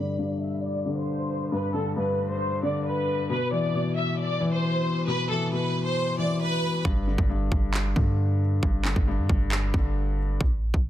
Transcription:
0.00 0.17 G2 medium
0.00 0.84 D3 medium
0.00 0.38 D5 medium
0.18 1.29 G2 medium
0.41 0.61 E5 medium
0.63 0.94 D5 medium
0.85 1.73 D3 medium
0.96 1.48 C5 medium
1.52 1.95 G2 medium
1.52 1.72 B4 loud
1.74 2.62 D3 medium
1.74 1.94 A4 medium
1.96 3.07 G2 medium
1.96 2.27 B4 medium
2.29 2.61 C5 medium
2.63 3.30 D3 medium
2.63 2.83 D5 medium
2.85 3.27 B4 medium
3.29 3.73 B2 medium
3.29 3.50 B4 loud
3.52 4.39 E3 medium
3.52 3.93 D5 medium
3.74 4.85 B2 medium
3.96 4.16 E5 medium
4.18 4.50 D5 medium
4.41 5.28 E3 medium
4.52 5.04 C5 medium
5.07 5.50 B2 medium
5.07 5.28 B4 loud
5.29 6.17 E3 medium
5.29 5.50 A4 medium
5.52 6.63 B2 medium
5.52 5.83 B4 medium
5.85 6.16 C5 medium
6.18 6.85 E3 medium
6.18 6.39 D5 medium
6.41 6.82 B4 medium
6.85 7.17 G1 loud
6.85 7.28 G2 medium
6.85 kick loud
7.07 7.95 D3 medium
7.18 7.50 G1 loud
7.18 kick loud
7.29 8.41 G2 medium
7.52 7.94 G1 loud
7.52 kick loud
7.74 clap loud
7.96 8.60 G2 loud
7.96 8.84 D3 medium
7.96 kick medium
8.63 8.95 G1 loud
8.63 9.06 G2 medium
8.63 kick loud
8.85 9.73 D3 medium
8.85 clap medium
8.96 9.20 G1 loud
8.96 kick medium
9.08 10.18 G2 medium
9.18 9.29 G2 loud
9.29 9.72 G1 loud
9.29 kick loud
9.52 clap loud
9.74 10.38 G1 loud
9.74 10.41 D3 medium
9.74 kick medium
10.41 10.73 A1 loud
10.41 kick loud
10.74 10.89 A1 loud
10.74 kick medium

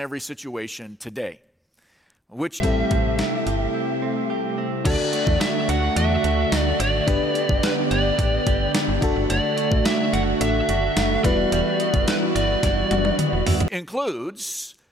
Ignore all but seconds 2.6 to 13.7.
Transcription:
2.60 2.84 A1 loud
2.60 4.81 C3 medium
2.60 4.81 G3 medium
2.60 4.86 G3 medium
2.60 4.82 A3 medium
2.60 2.90 C4 medium
2.60 4.81 C4 medium
2.60 3.18 E4 medium
2.60 4.82 E4 medium
2.60 3.46 G4 medium
2.60 4.82 G4 medium
2.60 4.26 E5 medium
2.60 kick loud
2.60 closed hi-hat loud
2.64 4.82 A4 medium
2.91 3.22 A1 loud
2.91 4.01 C4 medium
2.91 kick medium
2.91 closed hi-hat medium
3.19 3.73 E4 medium
3.19 snare loud
3.19 closed hi-hat medium
3.47 3.67 G1 loud
3.47 4.29 G4 medium
3.47 closed hi-hat medium
3.75 4.91 E4 medium
4.02 4.57 C4 medium
4.30 4.91 G4 medium
4.58 4.85 C4 medium
4.84 4.96 D2 loud
4.84 11.20 D3 medium
4.84 5.12 A3 medium
4.84 7.06 A3 medium
4.84 7.03 D4 medium
4.84 7.04 F#4 medium
4.84 7.06 F#4 medium
4.84 7.04 A4 medium
4.84 5.37 D5 loud
4.84 kick loud
4.84 closed hi-hat loud
4.84 crash loud
5.13 6.51 A3 medium
5.13 closed hi-hat medium
5.27 5.38 E2 medium
5.27 kick medium
5.41 5.96 D4 medium
5.41 5.70 E5 loud
5.41 snare loud
5.41 closed hi-hat medium
5.41 tambourine medium
5.69 5.90 D2 medium
5.69 6.23 F#4 medium
5.69 5.95 F#5 loud
5.69 closed hi-hat medium
5.97 6.17 E2 loud
5.97 6.80 D4 medium
5.97 6.59 E5 loud
5.97 closed hi-hat loud
6.24 6.45 D2 medium
6.24 7.13 F#4 medium
6.24 closed hi-hat medium
6.52 6.73 D2 medium
6.52 7.07 A3 medium
6.52 snare loud
6.52 closed hi-hat medium
6.52 tambourine medium
6.59 6.80 D5 loud
6.80 7.01 G#1 medium
6.80 7.63 D4 medium
6.80 7.66 D5 loud
6.80 closed hi-hat medium
7.07 7.18 G1 loud
7.07 9.00 B3 medium
7.07 7.35 B3 medium
7.07 8.98 D4 medium
7.07 9.00 G4 medium
7.07 8.98 G4 medium
7.07 8.99 B4 medium
7.07 kick loud
7.07 closed hi-hat medium
7.35 8.73 B3 medium
7.35 closed hi-hat medium
7.49 7.60 F#1 medium
7.49 kick medium
7.63 8.19 D4 medium
7.63 7.71 B4 medium
7.63 snare loud
7.63 closed hi-hat medium
7.63 tambourine medium
7.91 8.12 G1 loud
7.91 8.46 G4 medium
7.91 8.71 D5 medium
7.91 closed hi-hat medium
8.19 8.40 A1 loud
8.19 9.85 D4 medium
8.19 kick loud
8.19 closed hi-hat loud
8.47 8.68 G1 medium
8.47 9.08 G4 medium
8.47 kick loud
8.47 closed hi-hat medium
8.75 9.02 B3 medium
8.75 snare loud
8.75 closed hi-hat loud
8.75 tambourine medium
8.88 8.99 G1 medium
9.01 9.13 F#1 medium
9.01 9.29 A3 medium
9.01 11.22 A3 medium
9.01 10.38 D4 medium
9.01 10.38 F#4 medium
9.01 13.68 F#4 medium
9.01 10.39 A4 medium
9.01 kick loud
9.01 closed hi-hat medium
9.16 9.26 G1 loud
9.30 9.40 F#1 loud
9.30 9.57 A3 medium
9.30 9.85 D5 loud
9.30 closed hi-hat medium
9.58 10.96 A3 medium
9.58 closed hi-hat medium
9.72 9.82 A1 medium
9.72 kick loud
9.85 10.40 D4 medium
9.85 10.14 E5 loud
9.85 snare loud
9.85 closed hi-hat medium
9.85 tambourine medium
10.13 10.34 F#1 medium
10.13 10.69 F#4 medium
10.13 10.21 F#5 loud
10.13 closed hi-hat medium
10.41 10.62 A1 loud
10.41 11.24 D4 medium
10.41 11.30 D4 medium
10.41 11.24 F#4 soft
10.41 11.25 A4 medium
10.41 11.20 E5 loud
10.41 closed hi-hat loud
10.69 10.90 F#1 medium
10.69 11.55 F#4 medium
10.69 closed hi-hat medium
10.97 11.17 F#1 medium
10.97 11.30 A3 medium
10.97 snare loud
10.97 closed hi-hat medium
10.97 tambourine medium
11.23 11.45 E1 loud
11.23 13.68 E3 medium
11.23 13.42 G3 medium
11.23 11.51 G3 medium
11.23 13.68 G3 medium
11.23 13.42 B3 medium
11.23 13.43 E4 medium
11.23 13.43 F#4 medium
11.23 13.43 B4 medium
11.23 12.10 D5 loud
11.23 kick loud
11.23 closed hi-hat medium
11.52 11.63 E1 loud
11.52 13.68 G3 medium
11.52 closed hi-hat loud
11.80 13.18 B3 medium
11.80 closed hi-hat medium
11.94 12.04 F#1 medium
11.94 kick medium
11.94 closed hi-hat medium
12.08 12.62 E4 medium
12.08 12.15 B4 medium
12.08 snare loud
12.08 closed hi-hat medium
12.08 tambourine medium
12.35 12.56 G1 medium
12.35 12.91 F#4 medium
12.35 13.15 D5 medium
12.35 closed hi-hat medium
12.63 12.84 F#1 loud
12.63 13.45 E4 medium
12.63 kick medium
12.63 snare medium
12.63 closed hi-hat loud
12.91 13.12 F#1 medium
12.91 13.68 F#4 medium
12.91 closed hi-hat medium
12.91 high tom medium
13.05 high tom medium
13.19 13.68 B3 medium
13.19 closed hi-hat medium
13.19 mid tom medium
13.33 13.43 E1 medium
13.47 13.57 E2 medium
13.47 13.68 E4 medium
13.47 floor tom loud
13.47 open hi-hat medium
13.60 13.68 D#2 medium
13.60 closed hi-hat medium
13.60 floor tom loud

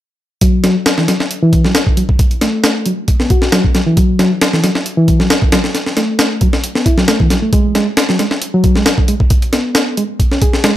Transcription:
0.41 0.63 F#3 medium
0.41 kick loud
0.41 closed hi-hat medium
0.64 0.75 F#3 medium
0.64 snare soft
0.64 closed hi-hat medium
0.86 snare loud
0.86 closed hi-hat medium
0.98 1.05 E3 medium
0.98 snare soft
1.08 1.13 F#3 medium
1.08 snare soft
1.08 closed hi-hat medium
1.20 snare soft
1.31 closed hi-hat medium
1.42 1.63 E3 medium
1.53 kick medium
1.53 closed hi-hat medium
1.64 1.72 F#3 medium
1.64 snare soft
1.75 snare loud
1.75 closed hi-hat medium
1.87 kick medium
1.97 2.02 F#3 medium
1.97 closed hi-hat medium
2.09 kick medium
2.19 kick loud
2.19 closed hi-hat medium
2.31 closed hi-hat soft
2.41 2.85 A3 medium
2.41 snare medium
2.41 closed hi-hat medium
2.64 snare loud
2.64 closed hi-hat medium
2.86 2.91 F#3 medium
2.86 closed hi-hat medium
3.08 kick medium
3.08 closed hi-hat medium
3.20 3.30 B3 medium
3.20 snare soft
3.30 3.52 F#4 medium
3.30 kick medium
3.30 closed hi-hat medium
3.42 snare soft
3.52 3.61 F#3 loud
3.52 snare loud
3.52 closed hi-hat medium
3.64 kick medium
3.75 3.80 F#3 medium
3.75 snare soft
3.75 closed hi-hat medium
3.87 3.96 E3 medium
3.97 4.18 F#3 medium
3.97 kick loud
3.97 closed hi-hat medium
4.19 4.31 F#3 medium
4.19 snare soft
4.19 closed hi-hat medium
4.42 snare loud
4.42 closed hi-hat medium
4.53 4.61 E3 medium
4.53 snare soft
4.64 4.69 F#3 medium
4.64 snare soft
4.64 closed hi-hat medium
4.75 snare soft
4.86 closed hi-hat medium
4.97 5.19 E3 medium
5.08 kick medium
5.08 closed hi-hat medium
5.20 5.27 F#3 medium
5.20 snare soft
5.30 snare loud
5.30 closed hi-hat medium
5.42 kick medium
5.52 5.58 F#3 medium
5.52 snare medium
5.52 closed hi-hat medium
5.64 snare soft
5.75 snare soft
5.75 closed hi-hat medium
5.86 snare soft
5.97 6.40 A3 medium
5.97 snare medium
5.97 closed hi-hat medium
6.19 snare loud
6.19 closed hi-hat medium
6.41 6.47 F#3 medium
6.41 kick medium
6.41 closed hi-hat medium
6.53 snare soft
6.64 closed hi-hat medium
6.75 6.85 B3 medium
6.75 snare soft
6.86 6.97 E4 medium
6.86 kick medium
6.86 closed hi-hat medium
6.98 7.05 F#3 medium
6.98 snare soft
7.08 7.20 A3 medium
7.08 snare loud
7.08 closed hi-hat medium
7.20 7.28 E3 medium
7.20 kick medium
7.30 7.36 F#3 medium
7.30 snare soft
7.30 closed hi-hat medium
7.42 7.50 A3 medium
7.53 7.74 G#3 medium
7.53 kick loud
7.53 closed hi-hat medium
7.75 7.86 G#3 medium
7.75 snare soft
7.75 closed hi-hat medium
7.97 snare loud
7.97 closed hi-hat medium
8.09 8.17 F#3 medium
8.09 snare soft
8.19 8.25 G#3 medium
8.19 snare soft
8.19 closed hi-hat medium
8.31 snare soft
8.42 closed hi-hat medium
8.54 8.75 F#3 loud
8.64 kick medium
8.64 closed hi-hat medium
8.76 8.83 G#3 medium
8.76 snare soft
8.86 snare loud
8.86 closed hi-hat medium
8.98 kick medium
9.08 9.14 G#3 medium
9.08 closed hi-hat medium
9.20 kick medium
9.30 kick loud
9.30 closed hi-hat medium
9.42 closed hi-hat soft
9.53 9.96 B3 medium
9.53 snare medium
9.53 closed hi-hat medium
9.75 snare loud
9.75 closed hi-hat medium
9.97 10.02 G#3 medium
9.97 closed hi-hat medium
10.20 kick medium
10.20 closed hi-hat medium
10.31 10.41 C#4 medium
10.31 snare soft
10.42 10.63 G#4 medium
10.42 kick medium
10.42 closed hi-hat medium
10.53 snare soft
10.64 10.72 G#3 loud
10.64 snare loud
10.64 closed hi-hat medium

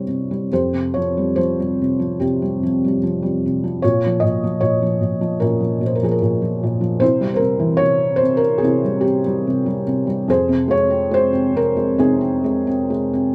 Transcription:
0.00 0.08 C3 soft
0.00 0.31 G3 soft
0.00 0.48 E4 soft
0.00 0.52 C5 medium
0.00 0.53 C#5 medium
0.08 0.50 C3 soft
0.31 0.51 G3 soft
0.52 3.80 F2 soft
0.52 2.17 G4 soft
0.52 0.96 C5 medium
0.73 1.80 C3 soft
0.94 1.36 F3 soft
0.94 1.37 C#5 medium
1.17 1.58 G3 soft
1.36 1.98 F3 soft
1.36 2.23 C5 medium
1.60 2.41 G3 soft
1.81 2.19 C3 soft
2.00 2.62 F3 soft
2.20 3.44 C3 soft
2.20 3.79 C4 soft
2.20 2.98 G4 soft
2.42 2.83 G3 soft
2.63 3.02 F3 soft
2.84 3.21 G3 soft
3.03 3.62 F3 soft
3.23 3.81 G3 soft
3.46 3.83 C3 soft
3.64 3.83 F3 soft
3.82 4.22 A#2 medium
3.82 5.37 F4 soft
3.82 4.24 C#5 medium
4.06 4.42 F3 soft
4.20 4.60 A#2 soft
4.20 4.62 D#5 medium
4.44 4.81 F3 soft
4.61 5.00 A#2 soft
4.61 5.43 C#5 medium
4.82 5.20 F3 soft
5.01 5.40 A#2 soft
5.21 5.59 F3 soft
5.40 5.80 A#2 medium
5.40 6.97 C#4 soft
5.40 5.83 A#4 medium
5.61 6.01 F3 soft
5.81 6.21 A#2 soft
5.86 5.95 C5 soft
5.95 6.04 A#4 soft
6.03 6.40 F3 soft
6.03 6.13 G#4 medium
6.11 6.21 A#4 medium
6.22 6.62 A#2 soft
6.42 6.79 F3 soft
6.63 7.01 A#2 soft
6.81 7.00 F3 soft
7.00 7.39 C3 medium
7.00 8.60 E4 medium
7.00 7.32 C5 medium
7.21 8.80 G3 soft
7.34 7.80 A#4 medium
7.34 7.41 C5 medium
7.41 7.80 C3 soft
7.59 9.21 E3 medium
7.77 8.21 C#5 medium
7.82 8.21 C3 medium
8.16 8.40 C5 medium
8.22 8.61 C3 soft
8.37 8.61 A#4 medium
8.58 9.04 G#4 medium
8.63 9.03 C3 medium
8.63 10.25 E4 soft
8.84 9.25 G3 soft
9.01 9.46 C3 soft
9.01 9.81 G4 medium
9.26 9.65 G3 soft
9.47 9.86 C3 soft
9.66 10.05 G3 soft
9.87 10.27 C3 medium
10.07 10.27 G3 soft
10.28 13.34 F2 medium
10.28 11.95 G#4 medium
10.28 10.72 C5 medium
10.49 11.53 C3 medium
10.68 11.10 G#3 soft
10.68 11.14 C#5 medium
10.90 11.31 C4 soft
11.11 11.75 G#3 medium
11.11 11.57 C5 medium
11.33 12.19 C4 soft
11.55 11.97 C3 soft
11.55 12.01 A#4 medium
11.77 12.43 G#3 soft
11.98 13.34 C3 medium
11.98 13.34 D#4 soft
11.98 13.30 G#4 medium
12.21 12.65 C4 soft
12.44 12.89 G#3 soft
12.67 13.12 C4 soft
12.90 13.34 G#3 medium
13.13 13.34 C4 soft

